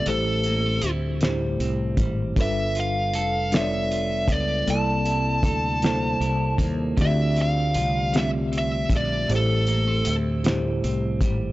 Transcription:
<<
  \new Staff \with { instrumentName = "Lead electric guitar" } { \time 6/8 \key a \phrygian \tempo 4. = 52 a'4 r2 | e''8 f''4 e''4 d''8 | a''2~ a''8 r8 | e''8 f''4 e''8 e''8 d''8 |
a'4 r2 | }
  \new Staff \with { instrumentName = "Tine electric piano" } { \time 6/8 \key a \phrygian <a, a e' g' c''>4 r8 <a, a e' g' c''>4 r8 | <g d' f' a' b'>4 r8 <g d' f' a' cis'' d''>4 r8 | <c g bes e' a' d''>4 r8 <c g bes e' a' c''>4 r8 | <d a c' e' f' g' d''>4 r8 <d a c' f' g' e''>4 r8 |
<a, a e' g' c''>4 r8 <a, a e' g' c''>4 r8 | }
  \new Staff \with { instrumentName = "Clean electric guitar" } { \time 6/8 \key a \phrygian a,8 bes16 c'16 e'8 g8 c'8 g8 | g8 f'8 a'8 b8 f'8 b8 | c8 e'8 a'8 bes8 e'8 bes8 | d8 c'8 f'8 g8 c'8 g8 |
a,8 bes16 c'16 e'8 g8 c'8 g8 | }
  \new Staff \with { instrumentName = "Fretless electric bass" } { \clef bass \time 6/8 \key a \phrygian a,,4 d,4 c,8 gis,,8 | g,,4 f,,4. cis,8 | c,4 d,4 c,8 ees,8 | d,4 c,4. bes,,8 |
a,,4 d,4 c,8 gis,,8 | }
  \new DrumStaff \with { instrumentName = "Drums" } \drummode { \time 6/8 hh8 hh8 hh8 <hh sn>8 hh8 <hh bd>8 | <hh bd>8 hh8 hh8 <hh sn>8 hh8 <hh bd>8 | hh8 hh8 <hh bd>8 <hh sn>8 hh8 <hh bd>8 | <hh bd>8 hh8 hh8 <hh sn>8 hh8 <hh bd>8 |
hh8 hh8 hh8 <hh sn>8 hh8 <hh bd>8 | }
>>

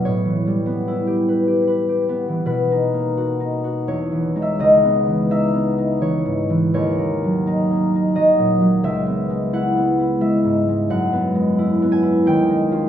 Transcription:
<<
  \new Staff \with { instrumentName = "Harp" } { \time 3/4 \key b \major \tempo 4 = 85 <cis'' e'' g'' b''>2. | b'2 cis''8. e''16 | dis''4 e''4 cis''4 | cis''2 dis''4 |
e''4 fis''4 e''4 | fis''4. gis''8 g''4 | }
  \new Staff \with { instrumentName = "Harp" } { \time 3/4 \key b \major <a, b b'>16 e16 g16 b16 e'16 g'16 b'16 g'16 b'16 g'16 b16 e16 | \tuplet 3/2 { b,8 dis'8 ais8 fis'8 dis'8 fis'8 e,8 e8 <gis dis'>8 } | \tuplet 3/2 { cis,8 b8 e8 dis'8 b8 dis'8 e8 gis,8 e8 } | \tuplet 3/2 { dis,8 ais8 fis8 dis'8 ais8 dis'8 fis8 ais,8 fis8 } |
\tuplet 3/2 { cis,8 b8 gis8 e'8 b8 e'8 gis8 gis,8 gis8 } | \tuplet 3/2 { fis,8 b8 gis8 e'8 b8 e'8 dis,8 gis8 <cis' eis'>8 } | }
>>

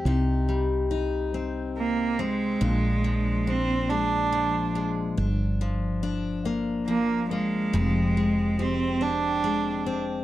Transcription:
<<
  \new Staff \with { instrumentName = "Cello" } { \time 6/8 \key c \minor \tempo 4. = 47 r2 bes8 aes8~ | aes4 c'8 d'4 r8 | r2 bes8 aes8~ | aes4 c'8 d'4 r8 | }
  \new Staff \with { instrumentName = "Steel-string acoustic guitar" } { \time 6/8 \key c \minor <c ees'>8 g8 ees'8 c'4 c'8 | <bes, d'>8 f8 d'8 aes8 f8 aes8 | d'8 f8 d'8 bes8 f8 bes8 | <f, g'>8 aes8 g'8 c'8 aes8 c'8 | }
  \new Staff \with { instrumentName = "Fretless electric bass" } { \clef bass \time 6/8 \key c \minor c,2. | bes,,2. | g,,2. | f,,2. | }
>>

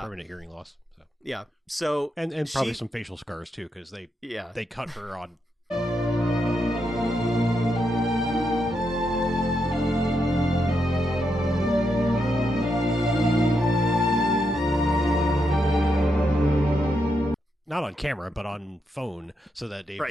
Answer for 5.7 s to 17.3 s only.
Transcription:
<<
  \new Staff \with { instrumentName = "Violin section" } { \time 3/4 \key bes \major \tempo 4 = 62 d''8 ees''8 f''4 g''4 | a''4 f''8 f''8 ees''8 d''8~ | d''8 ees''8 f''4 a''4 | bes''4 g''8 r4. | }
  \new Staff \with { instrumentName = "Violin section" } { \time 3/4 \key bes \major << { bes'2 bes'4 | c''8 a'4. a'4 | bes'4 bes'2 | bes'4 bes'8 c''8 bes'4 | } \\ { f'4 f'4 d'4 | c'4 c'2 | d'2. | f'4 bes4 d'4 | } >> }
  \new Staff \with { instrumentName = "Viola section" } { \time 3/4 \key bes \major << { d'4 c'8 bes4. | a4 d'4 c'4 | bes8 c'8 d'8 ees'8 f'4 | d'4 d'4 c'8 bes8 | } \\ { f4 d4 d8 ees8 | f4 a4 g4~ | g4 f4 f8 g8 | f8 f8 g2 | } >> }
  \new Staff \with { instrumentName = "Cello section" } { \clef bass \time 3/4 \key bes \major bes,2. | f,2. | bes,2. | d2. | }
  \new Staff \with { instrumentName = "Double bass section" } { \clef bass \time 3/4 \key bes \major bes,,2. | f,,2. | bes,,2. | d,2. | }
>>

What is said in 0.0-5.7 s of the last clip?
Permanent hearing loss. So. Yeah. So and and probably She- some facial scars too because they yeah, they cut her on